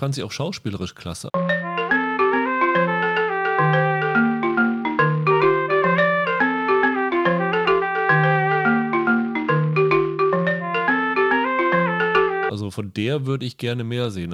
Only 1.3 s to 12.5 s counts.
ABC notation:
X:1
M:4/4
L:1/16
Q:1/4=107
K:Fmix
V:1 name="Flugelhorn"
z2 F2 A2 A B c3 A3 G2- | G8- G2 z2 B c2 d | c d2 c A4 G F2 G A F G2- | G8- G2 z6 |
z2 F2 A2 A B c3 A3 G2 |]
V:2 name="Balafon"
z d2 B3 G3 F c2 A3 A- | A c2 A3 F3 E B2 G F2 G- | G d2 B3 G3 F c2 A G2 A- | A c2 A3 F3 E B2 G F2 G- |
G d2 B3 G3 F c2 A G2 A |]
V:3 name="Balafon"
F,2 z2 C2 z C2 z F,2 z A2 z | E,2 z2 B,2 z B,2 z E,2 z G2 z | F,2 z2 C2 z C2 z F,2 z A2 z | E,2 z2 B,2 z B,2 z E,2 z G2 z |
F,2 z2 C2 z C2 z F,2 z A2 z |]